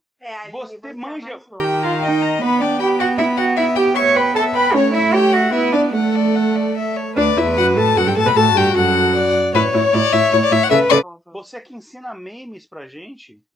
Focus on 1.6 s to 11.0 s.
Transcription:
Already playing: viola D#3, cello G4, violin G5
1.64 violin G5
1.83 cello F4, violin F5 A#5
2.01 cello D#4, violin D#5 G5
2.22 violin A#5
2.41 cello B3, viola B3, violin B4 B5
2.60 cello D4, violin D5 G5
2.80 cello G4, violin G5 B5
2.99 cello F#4, violin F#5 G5
3.18 cello E4, violin E5 B5
3.37 cello F#4, violin F#5 G5
3.57 cello E4, violin E5
3.76 cello G4, violin G5
3.96 cello C#5, violin E5 C#6
4.15 cello B4, violin G5 B5
4.35 cello A4, violin E5 A5
4.54 cello B4, violin G5 B5
4.74 viola A3, cello C#4, violin C#5
4.93 cello E4, violin E5
5.13 cello G4, violin C#5 G5
5.32 cello F#4, violin E5 F#5
5.52 viola B3, cello E4, violin B4 E5
5.73 cello D4, violin D5
5.94 viola A3, cello A3, violin A4 F#5
6.15 violin D5
6.35 violin F#5
6.56 violin D5
6.77 violin E5
6.97 violin C#5
7.16 cello D2, viola D4, violin B4 D5
7.37 cello E2, viola E4, violin E5
7.57 cello F#2, viola F#4, violin F#5
7.77 cello A2, viola A4, violin A5
7.97 cello F#2, viola F#4, violin A4 F#5
8.06 cello G2, viola G4, violin G5
8.16 cello A2, viola A4, violin A5
8.26 cello B2, viola B4, violin B5
8.35 cello A2, violin F#4 A5, viola A4
8.54 cello G2, viola G4, violin G5
8.75 cello F#2, viola F#4, violin A4 F#5
9.15 violin D5
9.54 cello A2, viola E4, violin B4 C#5
9.74 cello A2, viola E4, violin C#5
9.93 cello A2, viola E4, violin D5
10.13 cello A2, viola E4, violin E5
10.32 cello A2, viola E4, violin C#5
10.44 violin D5
10.51 cello A2, viola E4, violin E5
10.63 violin F#5
10.70 cello C#3, viola A4, violin B4 E5
10.90 cello C#3, viola A4, violin D5

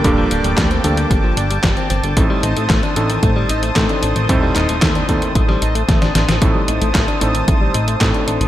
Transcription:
Already playing: analog synth pad A#3 G5 A5 D6
0.04 analog synth bass D1, electric grand piano G2 A#3 D4 G4 A4, clean electric guitar G3, kick, closed hi-hat
0.18 clean electric guitar F3
0.31 analog synth bass D1, clean electric guitar D4, closed hi-hat
0.44 analog synth bass D1, clean electric guitar G3, closed hi-hat
0.57 analog synth bass D2, clean electric guitar G3, kick, snare, clap, closed hi-hat
0.71 clean electric guitar C4, closed hi-hat
0.84 analog synth bass D2, electric grand piano G2 A#3 D4 G4 A4, clean electric guitar C4, closed hi-hat
0.97 clean electric guitar D3, closed hi-hat
1.11 analog synth bass G1, clean electric guitar G3, kick, closed hi-hat
1.24 clean electric guitar F3
1.37 analog synth bass G1, clean electric guitar D4, closed hi-hat
1.51 clean electric guitar G3, closed hi-hat
1.64 analog synth bass G1, clean electric guitar G3, kick, snare, clap, closed hi-hat
1.77 clean electric guitar C4, closed hi-hat
1.90 analog synth bass G1, clean electric guitar C4, closed hi-hat
2.04 analog synth bass G1, clean electric guitar D3, closed hi-hat
2.17 analog synth bass A1, electric grand piano A2 A3 C4 D#4 A4, clean electric guitar A3, analog synth pad C5 D#6, kick, closed hi-hat
2.30 clean electric guitar G3
2.43 analog synth bass A1, clean electric guitar D#4, closed hi-hat
2.57 analog synth bass A1, clean electric guitar A3, closed hi-hat
2.70 analog synth bass A1, clean electric guitar A3, kick, snare, clap, closed hi-hat
2.83 clean electric guitar D4, closed hi-hat
2.96 analog synth bass A1, electric grand piano A2 A3 C4 D#4 A4, clean electric guitar D4, closed hi-hat
3.10 clean electric guitar D#3, closed hi-hat
3.23 analog synth bass A1, clean electric guitar A3, kick, closed hi-hat
3.36 clean electric guitar G3
3.49 analog synth bass A1, clean electric guitar D#4, closed hi-hat
3.63 clean electric guitar A3, closed hi-hat
3.76 analog synth bass A2, electric grand piano A2 A3 C4 D#4 A4, clean electric guitar A3, kick, snare, clap, closed hi-hat
3.89 clean electric guitar D4, closed hi-hat
4.03 analog synth bass A1, clean electric guitar D4, closed hi-hat
4.16 analog synth bass A1, clean electric guitar D#3, closed hi-hat
4.29 analog synth bass D#1, electric grand piano A2 A3 C4 D#4 A4, clean electric guitar A3, kick, closed hi-hat
4.43 clean electric guitar G3
4.56 analog synth bass D#1, clean electric guitar D#4, clap, closed hi-hat
4.69 analog synth bass D#1, clean electric guitar A3, closed hi-hat
4.82 analog synth bass D#2, clean electric guitar A3, kick, snare, clap, closed hi-hat
4.95 clean electric guitar D4, closed hi-hat
5.09 analog synth bass D#2, electric grand piano A2 A3 C4 D#4 A4, clean electric guitar D4, kick, closed hi-hat
5.22 clean electric guitar D#3, closed hi-hat
5.35 analog synth bass A1, clean electric guitar A3, kick, closed hi-hat
5.49 clean electric guitar G3, snare
5.62 analog synth bass A1, clean electric guitar D#4, closed hi-hat
5.75 clean electric guitar A3, closed hi-hat
5.88 analog synth bass A1, clean electric guitar A3, kick, snare, closed hi-hat
6.02 clean electric guitar D4, snare, closed hi-hat
6.15 analog synth bass A1, clean electric guitar D4, snare, closed hi-hat
6.28 analog synth bass A1, clean electric guitar D#3, snare, closed hi-hat
6.42 analog synth bass A1, electric grand piano A2 A3 C4 D#4 A4, clean electric guitar A3, analog synth pad C5 A5 D#6, kick, closed hi-hat
6.55 clean electric guitar G3
6.68 analog synth bass A1, clean electric guitar D#4, closed hi-hat
6.82 analog synth bass A1, clean electric guitar A3, closed hi-hat
6.95 analog synth bass A1, clean electric guitar A3, kick, snare, clap, closed hi-hat
7.08 clean electric guitar D4, closed hi-hat
7.21 analog synth bass A1, electric grand piano A2 A3 C4 D#4 A4, clean electric guitar D4, closed hi-hat
7.35 clean electric guitar D#3, closed hi-hat
7.48 analog synth bass A1, clean electric guitar A3, kick, closed hi-hat
7.61 clean electric guitar G3
7.74 analog synth bass A1, clean electric guitar D#4, closed hi-hat
7.88 clean electric guitar A3, closed hi-hat
8.01 analog synth bass A2, electric grand piano A2 A3 C4 D#4 A4, clean electric guitar A3, kick, snare, clap, closed hi-hat
8.14 clean electric guitar D4, closed hi-hat
8.27 analog synth bass A1, clean electric guitar D4, closed hi-hat
8.41 analog synth bass A1, clean electric guitar D#3, closed hi-hat

